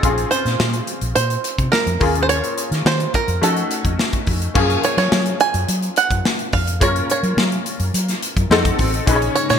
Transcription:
0.00 0.23 A#1 medium
0.00 1.97 C4 medium
0.00 1.97 C#4 medium
0.00 0.27 G#4 medium
0.00 kick loud
0.00 closed hi-hat medium
0.04 1.97 F4 medium
0.04 1.98 G#4 medium
0.18 closed hi-hat soft
0.31 1.12 C5 medium
0.31 closed hi-hat medium
0.45 0.55 A#2 medium
0.45 snare soft
0.45 closed hi-hat soft
0.60 0.79 A#2 medium
0.60 snare loud
0.73 closed hi-hat medium
0.87 closed hi-hat medium
1.01 1.11 A#1 medium
1.01 closed hi-hat medium
1.15 1.36 A#2 loud
1.15 1.71 C5 medium
1.15 closed hi-hat medium
1.30 closed hi-hat soft
1.44 closed hi-hat medium
1.58 1.68 C3 medium
1.58 kick medium
1.58 closed hi-hat soft
1.72 2.22 A#4 medium
1.72 snare medium
1.86 1.96 F2 medium
1.86 closed hi-hat soft
2.00 2.40 D#2 medium
2.00 3.39 A#3 medium
2.00 3.39 C#4 medium
2.00 3.40 F4 medium
2.00 3.40 G#4 medium
2.00 kick medium
2.00 open hi-hat medium
2.15 closed hi-hat medium
2.23 2.29 C5 medium
2.29 2.86 C#5 loud
2.29 closed hi-hat medium
2.44 closed hi-hat soft
2.58 closed hi-hat medium
2.71 2.81 D#3 medium
2.71 snare soft
2.71 closed hi-hat soft
2.85 3.05 D#3 medium
2.85 3.14 C5 medium
2.85 snare loud
3.00 closed hi-hat medium
3.14 3.43 A#4 medium
3.14 kick medium
3.14 closed hi-hat medium
3.28 3.38 F2 medium
3.28 closed hi-hat medium
3.41 3.62 F3 medium
3.41 4.53 A3 medium
3.41 4.53 C#4 medium
3.41 4.53 D#4 medium
3.41 4.54 F#4 medium
3.41 4.23 A4 medium
3.41 closed hi-hat medium
3.57 closed hi-hat soft
3.71 closed hi-hat medium
3.85 3.95 F2 medium
3.85 kick medium
3.85 closed hi-hat soft
3.99 snare medium
4.13 kick medium
4.13 closed hi-hat soft
4.27 4.47 F2 medium
4.27 kick medium
4.27 open hi-hat medium
4.42 closed hi-hat medium
4.54 4.75 F#2 loud
4.54 6.78 F3 medium
4.54 6.77 A#3 medium
4.54 6.77 C#4 medium
4.54 6.78 G#4 medium
4.54 kick loud
4.54 crash medium
4.70 closed hi-hat soft
4.83 4.97 C#5 medium
4.83 closed hi-hat medium
4.97 5.07 F#3 medium
4.97 5.40 C#5 medium
4.97 snare soft
4.97 closed hi-hat soft
5.12 5.31 F#3 medium
5.12 snare loud
5.26 closed hi-hat soft
5.40 5.97 G#5 loud
5.40 closed hi-hat medium
5.54 5.64 F#2 medium
5.54 closed hi-hat medium
5.68 5.88 F#3 loud
5.68 closed hi-hat medium
5.82 closed hi-hat soft
5.96 6.53 F#5 loud
5.96 closed hi-hat medium
6.10 6.20 F#2 medium
6.10 kick medium
6.10 closed hi-hat soft
6.25 snare medium
6.39 closed hi-hat soft
6.53 6.81 F2 medium
6.53 6.82 F5 medium
6.53 kick medium
6.53 open hi-hat medium
6.67 closed hi-hat medium
6.80 7.01 F#2 medium
6.80 8.47 A#3 medium
6.80 8.47 C#4 medium
6.80 8.48 F4 medium
6.80 8.48 A#4 medium
6.80 7.10 C#5 medium
6.80 kick loud
6.80 closed hi-hat medium
6.96 closed hi-hat soft
7.10 7.63 C#5 medium
7.10 closed hi-hat medium
7.23 7.33 F#3 medium
7.23 closed hi-hat soft
7.37 7.57 F#3 medium
7.37 snare loud
7.52 closed hi-hat medium
7.66 closed hi-hat medium
7.80 7.90 F#2 medium
7.80 closed hi-hat medium
7.94 8.14 F#3 medium
7.94 closed hi-hat medium
8.08 snare soft
8.08 closed hi-hat soft
8.23 closed hi-hat medium
8.37 8.46 F#2 medium
8.37 kick medium
8.37 closed hi-hat soft
8.50 8.70 F2 loud
8.50 9.07 C4 medium
8.50 9.06 D#4 medium
8.50 9.08 F#4 medium
8.50 9.08 A4 medium
8.50 snare medium
8.65 kick medium
8.65 closed hi-hat medium
8.79 8.99 A1 medium
8.79 kick medium
8.79 open hi-hat medium
8.94 closed hi-hat medium
9.07 9.27 A#1 loud
9.07 9.58 C#3 medium
9.07 9.58 G#3 medium
9.07 9.58 A#3 medium
9.07 9.58 C#4 medium
9.07 9.58 D#4 medium
9.07 9.58 G#4 medium
9.07 9.15 B4 medium
9.07 kick loud
9.07 closed hi-hat medium
9.15 9.58 C#5 medium
9.22 closed hi-hat soft
9.35 9.49 C#5 medium
9.35 closed hi-hat medium
9.50 9.58 A#2 medium
9.50 9.58 C#5 medium
9.50 snare soft
9.50 closed hi-hat soft

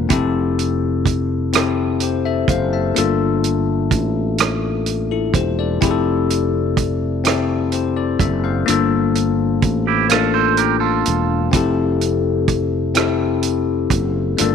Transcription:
0.00 0.12 A#3 medium
0.00 0.12 D4 medium
0.00 0.12 F4 medium
0.00 0.12 A#4 medium
0.09 2.45 F1 loud
0.09 1.02 C4 medium
0.09 1.03 E4 medium
0.09 1.03 G4 medium
0.09 1.04 A4 loud
0.09 kick loud
0.09 closed hi-hat medium
0.59 closed hi-hat soft
1.06 kick medium
1.06 closed hi-hat soft
1.53 2.46 C4 medium
1.53 2.46 E4 medium
1.53 2.02 G4 medium
1.53 2.02 A4 medium
1.53 cross-stick loud
1.53 closed hi-hat medium
2.00 2.25 G4 medium
2.00 2.24 C5 medium
2.00 closed hi-hat soft
2.25 2.48 A4 medium
2.25 2.48 E5 medium
2.48 2.92 F#1 medium
2.48 2.72 C5 medium
2.48 2.71 F5 medium
2.48 kick medium
2.48 closed hi-hat medium
2.73 3.18 E5 soft
2.73 3.18 A5 medium
2.95 3.88 G1 medium
2.95 3.88 A#3 medium
2.95 3.89 D4 medium
2.95 3.90 F4 medium
2.95 3.90 A4 medium
2.95 closed hi-hat medium
3.44 closed hi-hat soft
3.91 5.30 A1 medium
3.91 kick medium
3.91 closed hi-hat soft
4.38 cross-stick medium
4.38 closed hi-hat medium
4.86 closed hi-hat soft
5.11 5.34 E4 soft
5.11 5.33 A4 medium
5.34 5.78 E1 medium
5.34 5.58 G4 soft
5.34 5.57 C5 medium
5.34 kick medium
5.34 closed hi-hat medium
5.59 5.90 A4 soft
5.59 6.04 D5 medium
5.81 8.16 F1 medium
5.81 6.74 C4 medium
5.81 6.75 E4 medium
5.81 6.75 G4 medium
5.81 5.90 G#4 medium
5.81 kick loud
5.81 closed hi-hat medium
5.91 6.79 A4 medium
6.30 closed hi-hat soft
6.77 kick medium
6.77 closed hi-hat soft
7.24 8.17 C4 medium
7.24 8.18 E4 medium
7.24 7.72 G4 medium
7.24 7.74 A4 medium
7.24 cross-stick medium
7.24 closed hi-hat medium
7.72 7.95 G4 soft
7.72 7.95 C5 medium
7.72 closed hi-hat soft
7.96 8.19 A4 medium
7.96 8.19 D5 medium
8.19 8.63 F#1 medium
8.19 8.43 A4 medium
8.19 8.43 E5 medium
8.19 kick medium
8.19 closed hi-hat medium
8.44 8.89 C5 soft
8.44 8.89 F5 medium
8.66 9.59 G1 medium
8.66 9.59 A#3 medium
8.66 9.60 D4 medium
8.66 9.61 F4 medium
8.66 closed hi-hat medium
8.70 9.61 A4 medium
9.15 closed hi-hat soft
9.62 11.02 A1 medium
9.62 kick medium
9.62 closed hi-hat soft
9.87 10.10 E4 medium
9.87 10.09 G4 medium
10.09 11.03 A#3 medium
10.09 11.03 D4 medium
10.09 10.33 F4 medium
10.09 11.04 F4 medium
10.09 10.33 A4 medium
10.09 11.04 A4 medium
10.09 cross-stick medium
10.09 closed hi-hat medium
10.34 10.57 A4 medium
10.34 10.57 C5 medium
10.57 10.81 G4 medium
10.57 10.80 A#4 medium
10.57 closed hi-hat soft
10.80 11.49 F4 medium
10.80 11.49 A4 medium
11.05 11.50 E1 medium
11.05 closed hi-hat medium
11.52 13.88 F1 medium
11.52 12.45 C4 medium
11.52 12.46 E4 medium
11.52 12.46 G4 medium
11.52 kick loud
11.52 closed hi-hat medium
11.56 12.47 A4 loud
12.01 closed hi-hat soft
12.48 kick medium
12.48 closed hi-hat soft
12.95 13.88 C4 medium
12.95 13.89 E4 medium
12.95 13.89 G4 medium
12.95 13.90 A4 medium
12.95 cross-stick loud
12.95 closed hi-hat medium
13.43 closed hi-hat soft
13.90 14.35 F#1 medium
13.90 kick loud
13.90 closed hi-hat medium
14.37 14.54 G1 medium
14.37 14.45 A3 medium
14.37 14.54 D4 medium
14.37 14.54 F4 medium
14.37 14.54 A4 medium
14.37 closed hi-hat medium
14.44 14.54 A#3 medium

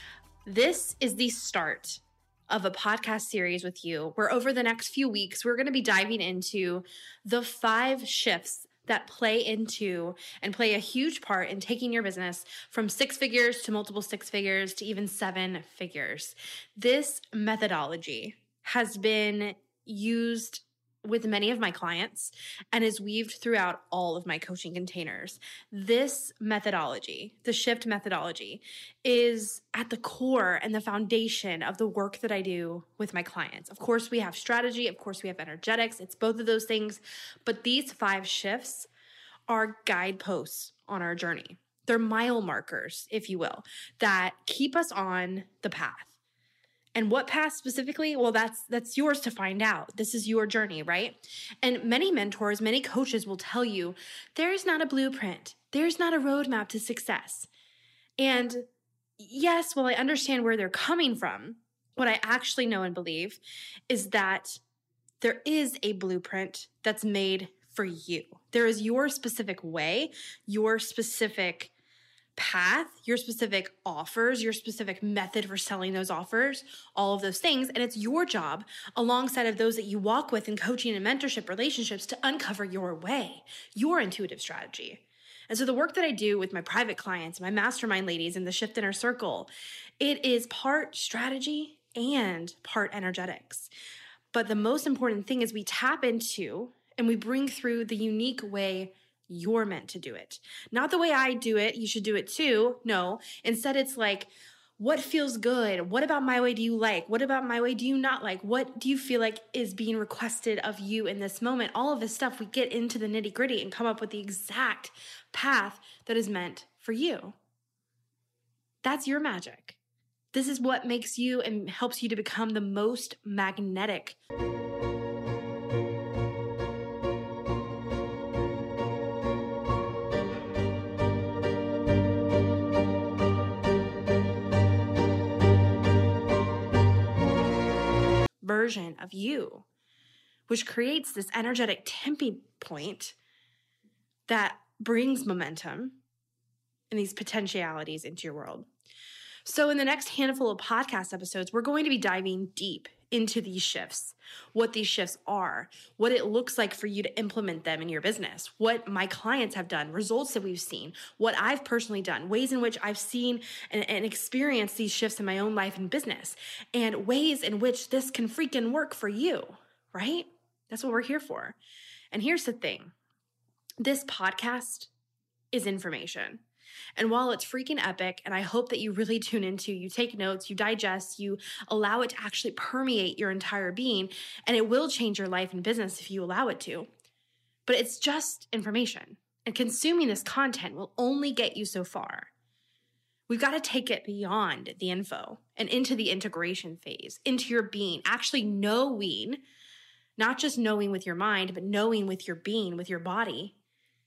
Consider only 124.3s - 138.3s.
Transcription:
124.30 126.54 A#3 soft
124.30 126.54 C#4 soft
124.30 126.56 A#4 soft
124.30 126.55 C#5 soft
124.30 125.67 A#5 soft
124.30 126.55 A#5 soft
124.37 124.46 A#1 soft
124.37 124.47 A#2 soft
124.37 124.45 F4 soft
124.37 124.48 A#4 soft
124.37 124.46 C#5 soft
124.81 124.91 A#1 soft
124.81 124.90 A#2 soft
124.81 124.89 F4 soft
124.81 124.90 A#4 soft
124.81 124.90 C#5 soft
125.26 125.35 A#1 soft
125.26 125.34 A#2 soft
125.26 125.34 F4 soft
125.26 125.35 A#4 soft
125.26 125.34 C#5 soft
125.69 125.79 A#1 soft
125.69 125.79 A#2 soft
125.69 125.79 F4 soft
125.69 125.79 A#4 soft
125.69 125.77 C#5 soft
126.14 126.23 A#1 soft
126.14 126.23 A#2 soft
126.14 126.22 F4 soft
126.14 126.25 A#4 soft
126.14 126.22 C#5 soft
126.58 126.67 A#1 soft
126.58 126.67 A#2 soft
126.58 130.08 A#3 medium
126.58 130.08 C#4 medium
126.58 126.68 F4 soft
126.58 126.68 A#4 soft
126.58 130.09 A#4 medium
126.58 126.66 C#5 soft
126.58 130.09 C#5 medium
126.58 130.09 A#5 medium
127.02 127.11 A#1 soft
127.02 127.11 A#2 soft
127.02 127.12 F4 soft
127.02 127.12 A#4 soft
127.02 127.10 C#5 soft
127.46 127.55 A#1 soft
127.46 127.56 A#2 soft
127.46 127.55 F4 soft
127.46 127.56 A#4 soft
127.46 127.54 C#5 soft
127.46 130.09 C6 soft
127.90 127.99 A#1 soft
127.90 127.99 A#2 soft
127.90 127.99 F4 soft
127.90 128.00 A#4 soft
127.90 127.98 C#5 soft
128.34 128.43 A#1 medium
128.34 128.43 A#2 soft
128.34 128.43 F4 soft
128.34 128.43 A#4 soft
128.34 128.42 C#5 soft
128.77 128.88 A#1 soft
128.77 128.87 A#2 soft
128.77 128.87 F4 soft
128.77 128.86 A#4 soft
128.77 128.85 C#5 soft
129.22 129.32 A#1 soft
129.22 129.32 A#2 medium
129.22 129.32 F4 soft
129.22 129.32 A#4 soft
129.22 129.30 C#5 soft
129.66 129.75 A#1 medium
129.66 129.76 A#2 medium
129.66 129.77 F4 soft
129.66 129.78 A#4 soft
129.66 129.74 C#5 soft
129.66 132.29 C#6 medium
130.11 130.20 G1 medium
130.11 130.21 G2 medium
130.11 133.47 A#3 medium
130.11 133.47 D4 medium
130.11 130.19 G4 medium
130.11 130.20 A#4 medium
130.11 133.62 A#4 medium
130.11 130.19 D5 medium
130.11 133.62 A#5 medium
130.15 133.64 D5 medium
130.54 130.63 G1 medium
130.54 130.64 G2 medium
130.54 130.64 G4 soft
130.54 130.66 A#4 medium
130.54 130.62 D5 soft
130.98 131.08 G1 medium
130.98 131.08 G2 medium
130.98 131.07 G4 medium
130.98 131.07 A#4 medium
130.98 131.06 D5 medium
131.43 131.52 G1 medium
131.43 131.52 G2 medium
131.43 131.51 G4 medium
131.43 131.51 A#4 medium
131.43 131.51 D5 soft
131.87 131.96 G1 medium
131.87 131.96 G2 medium
131.87 131.96 G4 medium
131.87 131.95 A#4 medium
131.87 131.95 D5 soft
132.30 132.41 G1 medium
132.30 132.40 G2 medium
132.30 132.40 G4 medium
132.30 132.38 A#4 medium
132.30 132.39 D5 medium
132.74 132.84 G1 medium
132.74 132.84 G2 medium
132.74 132.83 G4 medium
132.74 132.83 A#4 medium
132.74 132.82 D5 medium
133.18 133.29 G1 medium
133.18 133.28 G2 medium
133.18 133.27 G4 medium
133.18 133.29 A#4 medium
133.18 133.26 D5 medium
133.18 135.81 D6 soft
133.63 133.73 G1 medium
133.63 133.73 G2 medium
133.63 137.14 A#3 medium
133.63 137.14 D4 medium
133.63 133.73 G4 medium
133.63 133.71 A#4 medium
133.63 137.14 A#4 medium
133.63 133.72 D5 medium
133.63 137.14 D5 medium
133.63 137.14 A#5 medium
134.06 134.18 G1 medium
134.06 134.16 G2 medium
134.06 134.16 G4 medium
134.06 134.18 A#4 medium
134.06 134.14 D5 medium
134.52 134.61 G1 medium
134.52 134.60 G2 medium
134.52 134.60 G4 medium
134.52 134.61 A#4 medium
134.52 134.60 D5 medium
134.96 135.05 G1 medium
134.96 135.05 G2 medium
134.96 135.04 G4 medium
134.96 135.05 A#4 medium
134.96 135.04 D5 medium
135.40 135.49 G1 medium
135.40 135.49 G2 medium
135.40 135.49 G4 medium
135.40 135.48 A#4 medium
135.40 135.48 D5 medium
135.83 135.93 G1 medium
135.83 135.93 G2 medium
135.83 135.93 G4 medium
135.83 135.92 A#4 medium
135.83 135.91 D5 medium
136.28 136.37 G1 medium
136.28 136.37 G2 medium
136.28 136.37 G4 medium
136.28 136.38 A#4 medium
136.28 136.36 D5 medium
136.28 138.26 C6 medium
136.73 136.81 G1 medium
136.73 136.81 G2 medium
136.73 136.81 G4 medium
136.73 136.83 A#4 medium
136.73 136.81 D5 medium
137.16 138.26 A#1 medium
137.16 138.26 A#2 medium
137.16 137.50 A#3 medium
137.16 137.50 C#4 medium
137.16 138.26 F4 medium
137.16 138.26 A#4 medium
137.16 138.26 C#5 medium
137.16 138.26 A#5 medium
137.16 138.26 F6 medium
138.06 138.26 F#6 medium

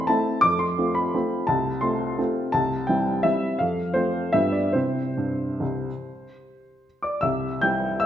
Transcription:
0.00 0.10 E2 soft
0.00 0.09 C4 soft
0.00 0.09 E4 soft
0.00 0.10 B5 medium
0.07 0.40 A3 soft
0.07 0.40 C4 soft
0.07 0.40 E4 soft
0.07 0.42 A5 medium
0.41 0.76 F2 soft
0.41 0.59 D6 medium
0.59 0.95 C6 medium
0.78 1.10 A3 soft
0.78 1.10 C4 soft
0.78 1.10 F4 soft
0.95 1.48 B5 medium
1.14 1.46 A3 soft
1.14 1.45 C4 soft
1.14 1.46 F4 soft
1.47 1.82 C2 soft
1.47 1.82 A5 medium
1.81 2.15 A3 soft
1.81 2.15 C4 soft
1.81 2.15 F4 soft
1.81 2.18 C6 medium
2.18 2.50 A3 soft
2.18 2.50 C4 soft
2.18 2.51 F4 soft
2.52 2.87 C2 soft
2.52 2.87 A5 medium
2.87 3.21 G3 soft
2.87 3.21 C4 soft
2.87 3.21 E4 soft
2.87 3.24 G5 medium
3.23 3.56 G3 soft
3.23 3.57 C4 soft
3.23 3.57 E4 soft
3.23 3.59 E5 medium
3.59 3.95 F2 soft
3.59 3.95 F5 medium
3.94 4.30 A3 soft
3.94 4.30 C4 soft
3.94 4.30 F4 soft
3.94 4.33 C5 medium
4.33 4.74 G2 soft
4.33 4.71 G3 soft
4.33 4.71 B3 soft
4.33 4.72 F4 soft
4.33 4.54 E5 medium
4.52 4.74 D5 soft
4.73 5.04 C3 soft
4.73 5.09 C4 soft
4.73 5.09 E4 soft
4.73 7.04 C5 medium
5.17 5.48 G2 soft
5.60 5.89 C2 soft
7.03 7.22 D5 soft
7.03 7.23 D6 soft
7.21 7.60 C2 soft
7.21 7.59 E5 soft
7.21 7.61 E6 medium
7.61 8.06 G3 soft
7.61 8.06 C4 soft
7.61 8.06 E4 soft
7.61 7.98 G5 medium
7.61 8.00 G6 medium
8.00 8.06 E5 medium
8.00 8.06 E6 medium

